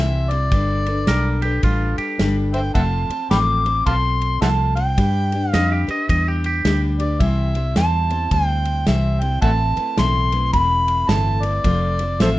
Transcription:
Already playing: C2 C3 E3 G3 C4 E4 C5 E5
0.31 G3 C4 E4 C5 D5, ride
0.52 G1 G3 D4 A4 B4, kick, ride
0.86 D4 A4 B4, ride
1.07 B1 G3 D4 A4 A#4 B4, snare, ride
1.42 D4 G4 A4 B4, ride
1.63 A1 G3 D4 F4 A4 B4, kick, ride
1.98 G4, muted fingered electric bass stroke, ride
2.19 G1 G3 D4 A4 B4, snare, ride
2.54 D4 A4 B4 C5 E5 G5, ride
2.74 F1 F3 A3 C4 F4 C5 E5 F#5 A5, kick, ride
3.09 C4 F4 C5, muted fingered electric bass stroke, ride
3.31 A1 F3 A3 C4 F4 C5 G5 B5 D6, snare, ride
3.65 C4 F4 C5, ride
3.86 B1 A3 C4 F4 C5 F5 A5 C6, kick, ride
4.22 ride
4.42 C2 F3 A3 C4 F4 C5 E5 F#5 A5, snare, ride
4.76 C4 F4 C5 G5, ride
4.97 G2 G3 D4 G4 B4, kick, ride
5.32 D4 G4 B4, ride
5.51 F2 G3 D4 G4 B4 D#5 F5, snare, ride
5.72 G4
5.87 D4 G4 B4 D#5, muted fingered electric bass stroke, ride
6.08 E2 G3 D4 G4 B4 D#5, kick, ride
6.28 G4
6.44 G4, ride
6.65 D2 G3 D4 G4 B4, snare, ride
6.99 D4 G4 B4 D5, ride
7.20 C2 C3 E3 G3 C4 E4 C5 E5, kick, ride
7.55 G3 C4 E4 C5, ride
7.75 E2 C3 E3 G3 C4 E4 C5 A5, snare, ride
8.10 G3 C4 E4 C5, ride
8.31 D2 G3 C4 E4 C5 G5, kick, ride
8.65 ride
8.87 C2 C3 E3 G3 C4 E4 C5 E5, snare, ride
9.21 G3 C4 E4 C5 G5, ride
9.42 A1 A2 E3 A3 C4 E4 B4 E5 F#5 A5, kick, ride
9.76 A3 C4 E4 B4, muted fingered electric bass stroke, ride
9.97 B1 A2 E3 A3 C4 E4 B4 C6, snare, ride
10.32 A3 C4 E4 B4, ride
10.53 E1 A3 C4 E4 B4 B5, kick, ride
10.88 ride
11.08 G1 A2 E3 A3 C4 E4 B4 A5, snare, ride
11.43 A3 C4 E4 B4 D5, ride
11.64 F1 F3 A3 C4 F4 C5, kick, ride
11.99 C4 F4 C5, ride
12.20 A1 F3 A3 C4 F4 A4 C5 E5, snare, ride

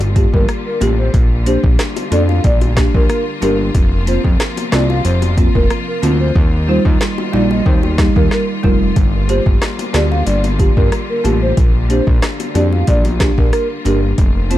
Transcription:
Already playing: G1 D3 G3 A#3 F4
0.01 closed hi-hat, high bongo
0.15 A#3 F4 G4, kick, closed hi-hat
0.34 G1 A#4, kick
0.49 cross-stick, closed hi-hat
0.66 A#4
0.81 A1 A#3 F4 G4, closed hi-hat, low bongo
0.99 C5
1.14 A#1, kick, closed hi-hat
1.46 A#3 D4 G4 C5, closed hi-hat
1.64 A#1, kick
1.79 cross-stick, snare, closed hi-hat
1.96 closed hi-hat, high bongo
2.11 F2 A#3 D4 A4 D5, closed hi-hat, high bongo, low bongo
2.29 F5, high bongo
2.44 A#1 D5, kick, closed hi-hat
2.61 closed hi-hat, high bongo
2.76 A#3 D4 G4, kick, cross-stick, snare, closed hi-hat
2.94 A#1 A#4, kick
3.09 A#4, cross-stick, closed hi-hat
3.41 G1 A#3 D4 G4 A#4, closed hi-hat, low bongo
3.75 F1 C3 F3, kick, closed hi-hat
4.06 A#3 C4 F4 C5, closed hi-hat
4.24 F1, kick
4.40 cross-stick, snare, closed hi-hat
4.57 closed hi-hat, high bongo
4.72 C2 A#3 C4 F4 D5, cross-stick, snare, closed hi-hat, high bongo, low bongo
4.90 F5, high bongo
5.05 F1 C5, closed hi-hat
5.22 closed hi-hat, high bongo
5.37 A#3 C4 F4, kick, closed hi-hat
5.55 F1 A#4, kick
5.70 cross-stick, closed hi-hat
5.88 A#4
6.02 D2 A#3 C4 F4, closed hi-hat, low bongo
6.20 C5
6.36 D#2 D#3 G3, kick
6.67 G3 D#4 F4 C5
6.85 D#2, kick
7.01 cross-stick, snare
7.18 high bongo
7.33 A#1 G3 D#4 F4 D5, high bongo, low bongo
7.51 D#5, high bongo
7.66 D#2 C5, kick
7.83 high bongo
7.98 G3 D#4 G4, kick, cross-stick, snare
8.16 D#2 A#4, kick
8.31 A#4, cross-stick, snare
8.63 F1 G3 D#4 F4 A#4, kick, low bongo
8.96 G1 D3 A#3, kick, closed hi-hat
9.28 A#3 F4 G4 C5, closed hi-hat
9.46 G1, kick
9.62 cross-stick, snare, closed hi-hat
9.79 closed hi-hat, high bongo
9.93 D2 A#3 F4 G4 D5, cross-stick, snare, closed hi-hat, high bongo, low bongo
10.11 F5, high bongo
10.27 G1 D5, closed hi-hat
10.44 closed hi-hat, high bongo
10.59 A#3 F4 G4, kick, closed hi-hat
10.76 G1 A#4, kick
10.92 cross-stick, closed hi-hat
11.09 A#4
11.24 A1 A#3 F4 G4, closed hi-hat, low bongo
11.42 C5
11.57 A#1 A#3, kick, closed hi-hat
11.89 A#3 D4 G4 C5, closed hi-hat
12.07 A#1, kick
12.22 cross-stick, snare, closed hi-hat
12.40 closed hi-hat, high bongo
12.54 F2 A#3 D4 G4 D5, closed hi-hat, high bongo, low bongo
12.72 F5, high bongo
12.87 A#1 D5, kick, closed hi-hat
13.05 closed hi-hat, high bongo
13.20 A#3 D4 G4, kick, cross-stick, snare, closed hi-hat
13.38 A#1 A#4, kick
13.53 A#4, cross-stick, closed hi-hat
13.85 G1 A#3 D4 G4 A#4, closed hi-hat, low bongo
14.18 F1 C3 F3 F4, kick, closed hi-hat
14.50 A#3 C4 F4 C5, closed hi-hat

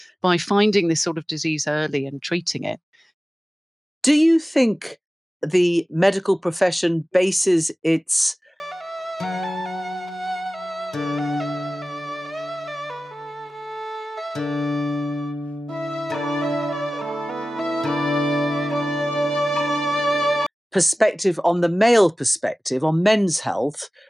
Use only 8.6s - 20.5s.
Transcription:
Already playing: D5
8.71 F#5
8.80 E5
9.20 F#3 F#5
9.43 A5
9.66 F#5
10.10 F#5
10.46 F#5
10.54 E5
10.93 D3 D5
11.18 F#5
11.40 E5
11.82 D5
12.25 E5
12.67 D5
12.90 B4
13.04 B4
13.11 A4
13.52 A4
14.17 E5
14.30 E5
14.35 D3 D5
15.68 E4 E5
16.03 E5
16.10 D3 D5, high woodblock
16.14 D4
16.41 E4 E5
16.69 D5
16.93 B4
16.98 A3 A4, high woodblock
17.28 B3 B4
17.55 E4 E5
17.59 E5
17.80 D3 E4
17.85 D4 D5, high woodblock
18.49 E5
18.70 D4 D5, high woodblock
18.80 D4
18.87 D4
18.93 D4
19.00 D4
19.07 D4
19.16 D4
19.24 D4
19.31 D4
19.38 D4
19.46 D4
19.53 D4, high woodblock
19.61 D4
19.70 D4
19.75 D4
19.84 D4
19.91 D4
19.98 D4
20.07 D4
20.14 D4
20.22 D4
20.27 D4
20.35 D4
20.42 high woodblock

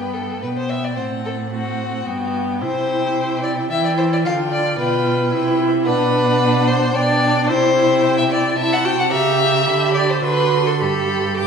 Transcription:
Already playing: G2 B3 G5
0.01 B4
0.14 A4
0.42 B2 B3 B4 G5
0.57 C5
0.70 E5
0.84 D5
0.97 A2 C4 C5 F#5
1.25 A4
1.51 C4 F#4 F#5
2.06 G2 B3 G5
2.61 C3 E4 C5 G5
3.43 D5
3.70 E3 E4 E5 G5
3.85 D5
3.98 C5
4.13 D5
4.24 D3 F4 F5 G5
4.52 D5
4.79 B2 F4 B4 G5
5.33 C3 E4 G5
5.86 B2 D4 B4 F#5
6.67 C5
6.95 B2 D4 D5 G5
7.48 C3 E4 C5 G5
8.18 E5
8.31 D5
8.58 C3 E4 E5 A5
8.73 F#5
8.85 F#4 G5
8.99 F#5
9.11 C#3 G4 E5 A#5
9.66 D3 G4 B5
9.94 D5
10.10 C5
10.23 D3 F#4 B4 C6
10.67 A4
10.80 G2 G4 A4 B5
11.37 G4 D6

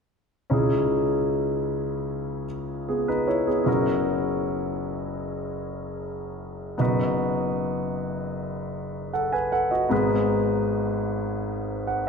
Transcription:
0.50 C#2 C#3 C#4 D#4 E4 G#4
2.89 B3 G#4
3.08 D#4 B4
3.28 E4 C#5
3.47 B3 G#4
3.64 F#1 F#2 C#4 E4 F#4
3.68 A#4
6.78 F#1 F#2 B3 D#4 F#4 B4
9.14 A4 F#5
9.33 B4 G#5
9.52 A4 F#5
9.71 F#4 D#5
9.89 G#1 G#2 B3 D#4 G#4 B4
11.87 F#5

